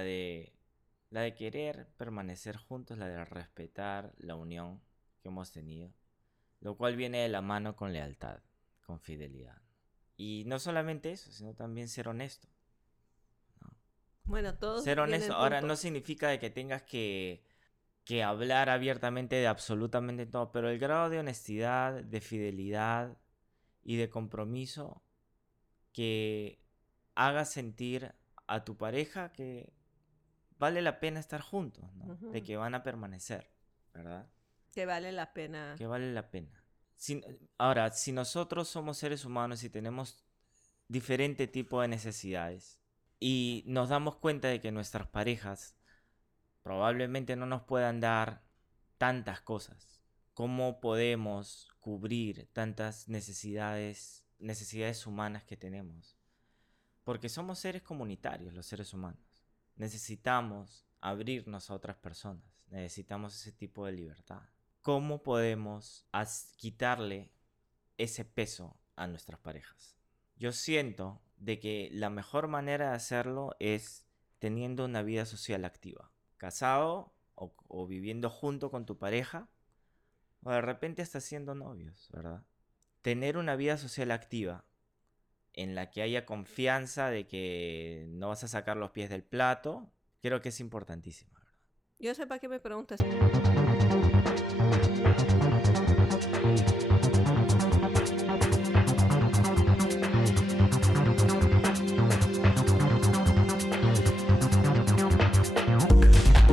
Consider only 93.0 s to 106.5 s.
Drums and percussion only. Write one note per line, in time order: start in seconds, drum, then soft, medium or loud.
93.11 shaker soft
93.20 shaker medium
93.34 shaker medium
93.44 shaker medium
93.44 shaker soft
93.57 shaker soft
93.67 shaker medium
93.80 shaker medium
93.90 shaker medium
94.03 shaker soft
94.13 shaker medium
94.26 snare soft
94.26 shaker medium
94.36 shaker medium
94.49 shaker soft
94.59 shaker medium
94.72 snare soft
94.72 shaker medium
94.82 shaker medium
94.82 shaker soft
94.95 shaker soft
95.05 snare soft
95.05 shaker medium
95.18 closed hi-hat soft
95.18 shaker medium
95.28 shaker medium
95.28 shaker soft
95.42 shaker soft
95.52 shaker medium
95.65 shaker medium
95.75 shaker medium
95.75 shaker soft
95.88 shaker soft
95.98 shaker medium
96.11 shaker medium
96.21 shaker medium
96.21 shaker soft
96.33 snare soft
96.33 shaker soft
96.44 open hi-hat medium
96.57 shaker medium
96.66 shaker medium
96.68 shaker soft
96.80 shaker soft
96.90 shaker medium
97.03 shaker medium
97.14 shaker soft
97.14 shaker medium
97.26 shaker soft
97.37 shaker medium
97.49 shaker medium
97.59 shaker medium
97.59 shaker soft
97.72 shaker soft
97.82 shaker medium
97.95 snare soft
97.95 shaker medium
98.05 shaker medium
98.05 shaker soft
98.19 shaker soft
98.29 shaker medium
98.41 snare soft
98.41 shaker medium
98.52 shaker medium
98.52 shaker soft
98.65 shaker soft
98.74 snare medium
98.74 shaker medium
98.87 closed hi-hat soft
98.87 shaker medium
98.98 shaker medium
98.98 shaker soft
99.11 shaker soft
99.21 shaker medium
99.34 shaker medium
99.44 shaker medium
99.57 shaker soft
99.67 shaker medium
99.80 shaker medium
99.90 shaker medium
100.02 snare soft
100.02 shaker soft
100.13 open hi-hat medium
100.26 shaker medium
100.37 shaker medium
100.49 shaker soft
100.59 shaker medium
100.72 shaker medium
100.82 shaker medium
100.95 shaker soft
101.05 shaker medium
101.18 shaker medium
101.28 shaker medium
101.42 shaker soft
101.52 shaker medium
101.64 snare medium
101.64 shaker medium
101.74 shaker medium
101.88 shaker soft
101.98 shaker medium
102.10 snare soft
102.10 shaker medium
102.21 shaker medium
102.34 shaker soft
102.43 snare soft
102.43 shaker medium
102.56 closed hi-hat soft
102.56 shaker medium
102.67 shaker medium
102.80 shaker soft
102.90 shaker medium
103.03 shaker medium
103.14 shaker medium
103.26 shaker soft
103.36 shaker medium
103.49 shaker medium
103.59 shaker medium
103.72 snare soft
103.72 shaker soft
103.82 open hi-hat medium
103.95 shaker medium
104.05 shaker medium
104.18 shaker soft
104.29 shaker medium
104.42 shaker medium
104.52 shaker medium
104.65 shaker soft
104.75 shaker medium
104.88 shaker medium
104.97 shaker medium
105.11 shaker soft
105.20 snare medium
105.20 shaker medium
105.34 shaker medium
105.43 shaker medium
105.56 snare medium
105.56 shaker medium
105.56 shaker soft
105.80 shaker medium
105.90 kick loud
105.90 closed hi-hat medium
105.90 crash loud
105.90 shaker medium
105.90 shaker soft
106.02 finger snap medium
106.02 cross-stick medium
106.02 closed hi-hat soft
106.02 shaker soft
106.13 snare medium
106.13 open hi-hat loud
106.13 ride medium
106.13 shaker medium
106.25 closed hi-hat soft
106.25 closed hi-hat medium
106.25 shaker soft
106.36 kick loud
106.36 cross-stick medium
106.36 snare loud
106.36 clap loud
106.36 closed hi-hat medium
106.36 shaker medium
106.36 shaker soft
106.49 closed hi-hat soft